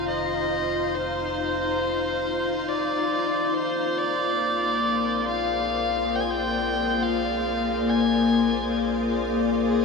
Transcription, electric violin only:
0.08 D#5
0.95 C5
2.68 D5
3.55 C5
3.98 D5
5.28 F5
6.16 G5
6.21 G#5
6.30 G5
7.03 F5
7.89 G#5
9.66 G#4

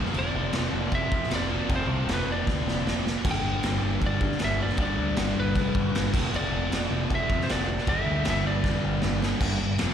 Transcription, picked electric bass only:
0.14 F1
0.34 F1
0.53 F1
0.72 F1
0.92 F1
1.12 F2
1.29 F1
1.69 F1
1.87 C2
2.07 F1
2.26 F1
2.47 D2
2.67 F1
2.86 F1
3.25 G1
3.43 G1
3.63 G1
3.82 G1
4.01 G1
4.21 G2
4.41 G1
4.77 G1
4.98 D2
5.17 G1
5.37 G1
5.55 F1
5.75 G1
5.94 G1
6.14 F1
6.32 F1
6.52 F1
6.71 F1
6.91 F1
7.10 F1
7.29 F2
7.50 F1
7.87 G1
8.06 D2
8.27 G1
8.45 G1
8.64 F1
8.84 G1
9.04 G1
9.41 G1
9.59 G1
9.79 F1

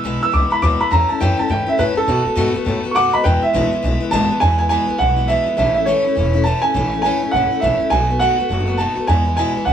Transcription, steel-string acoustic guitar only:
0.04 E2 B2 E3 G#3 B3 E4
0.21 E3 G#3 B3 E4
0.32 E3 G#3 B3 E4
0.50 E3 G#3 B3 E4
0.62 E2 B2 E3 G#3 B3 E4
0.80 E3 G#3 B3 E4
0.91 A2 E3 A3 C#4 E4
1.09 A3 C#4 E4
1.20 A2 E3 A3 C#4 E4
1.37 A3 C#4 E4
1.48 E3 A3 C#4 E4
1.66 A3 C#4 E4
1.78 A2 E3 A3 C#4 E4
1.95 A3 C#4 E4
2.07 B2 D#3 A3 B3 F#4
2.25 A3 B3 F#4
2.35 B2 D#3 A3 B3 F#4
2.54 A3 B3 F#4
2.65 D#3 A3 B3 F#4
2.83 A3 B3 F#4
2.95 B2 D#3 A3 B3 F#4
3.13 A3 B3 F#4
3.24 E2 B2 E3 G#3 B3 E4
3.42 E3 G#3 B3 E4
3.53 E2 B2 E3 G#3 B3 E4
3.71 E3 G#3 B3 E4
3.83 E3 G#3 B3 E4
4.00 E3 G#3 B3 E4
4.11 E2 B2 E3 G#3 B3 E4
4.29 E3 G#3 B3 E4
4.41 E2 B2 E3 G#3 B3 E4
4.58 E3 G#3 B3 E4
4.69 E2 B2 E3 G#3 B3 E4
4.87 E3 G#3 B3 E4
4.98 E3 G#3 B3 E4
5.16 E3 G#3 B3 E4
5.28 E2 B2 E3 G#3 B3 E4
5.46 E3 G#3 B3 E4
5.57 A2 E3 A3 C#4 E4
5.74 A3 C#4 E4
5.86 A2 E3 A3 C#4 E4
6.04 A3 C#4 E4
6.15 E3 A3 C#4 E4
6.33 A3 C#4 E4
6.45 A2 E3 A3 C#4 E4
6.62 A3 C#4 E4
6.74 A2 E3 A3 C#4 E4
6.92 A3 C#4 E4
7.04 A2 E3 A3 C#4 E4
7.21 A3 C#4 E4
7.33 E3 A3 C#4 E4
7.51 A3 C#4 E4
7.62 A2 E3 A3 C#4 E4
7.79 A3 C#4 E4
7.90 B2 D#3 A3 B3 F#4
8.08 A3 B3 F#4
8.20 B2 D#3 A3 B3 F#4
8.38 A3 B3 F#4
8.49 D#3 A3 B3 F#4
8.67 A3 B3 F#4
8.78 B2 D#3 A3 B3 F#4
8.95 A3 B3 F#4
9.07 E2 B2 E3 G#3 B3 E4
9.25 E3 G#3 B3 E4
9.37 E2 B2 E3 G#3 B3 E4
9.54 E3 G#3 B3 E4
9.66 E3 G#3 B3 E4

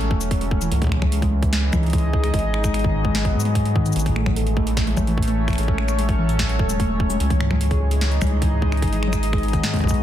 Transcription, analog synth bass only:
Already playing: A1
0.11 E1
0.72 C#2
1.73 C#2
2.34 G#1
3.35 G#2
3.96 A1
4.97 A1
5.58 A1
6.59 E1
7.20 C#2
8.22 C#2
8.82 G#1
9.84 B1

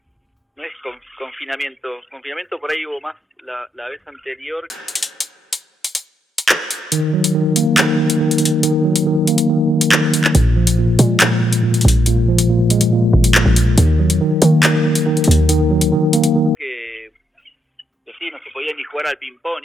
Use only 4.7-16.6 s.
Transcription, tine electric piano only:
6.92 D#3
7.13 F#3
7.35 D#3
7.56 A#3
7.78 D#3
8.21 D#3
8.63 D#3
8.85 F#3
9.06 D#3
9.28 A#3
9.49 D#3
9.92 D#3
10.35 A#2
10.56 F3
10.78 A#2
10.99 G#3
11.21 A#2
11.63 A#2
12.07 A#2
12.28 F3
12.49 A#2
12.71 G#3
12.92 A#2
13.34 A#2
13.78 D#3
13.99 F#3
14.21 D#3
14.42 A#3
14.63 D#3
15.06 D#3
15.49 D#3
15.71 F#3
15.92 D#3
16.13 A#3
16.35 D#3

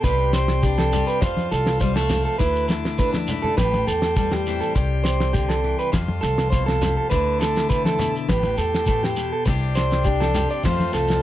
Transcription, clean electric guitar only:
0.04 B4
0.34 C5
0.63 G4
0.78 A4
1.07 B4
1.22 C5
1.51 A4
1.81 C5
1.96 A4
2.25 A4
2.38 B4
2.68 muted clean electric guitar stroke
2.99 B4
3.13 muted clean electric guitar stroke
3.42 A4
3.57 B4
3.87 A4
4.16 A4
4.32 G4
4.60 A4
4.75 muted clean electric guitar stroke
5.04 C5
5.33 G4
5.49 A4
5.79 B4
5.92 muted clean electric guitar stroke
6.21 A4
6.50 C5
6.66 A4
6.97 A4
7.10 B4
7.40 A4
7.70 B4
7.85 A4
8.29 B4
8.58 A4
8.87 A4
9.03 G4
9.33 A4
9.46 muted clean electric guitar stroke
9.75 C5
10.05 G4
10.20 A4
10.51 D5
10.65 C5
10.94 A4

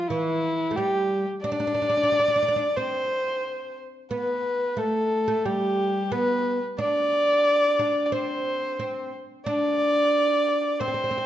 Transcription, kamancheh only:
0.02 F4
0.08 E4
0.75 G4
1.42 D5
2.76 C5
4.13 B4
4.78 A4
5.45 G4
6.12 B4
6.78 D5
8.05 D5
8.12 C5
9.46 D5
10.80 C5

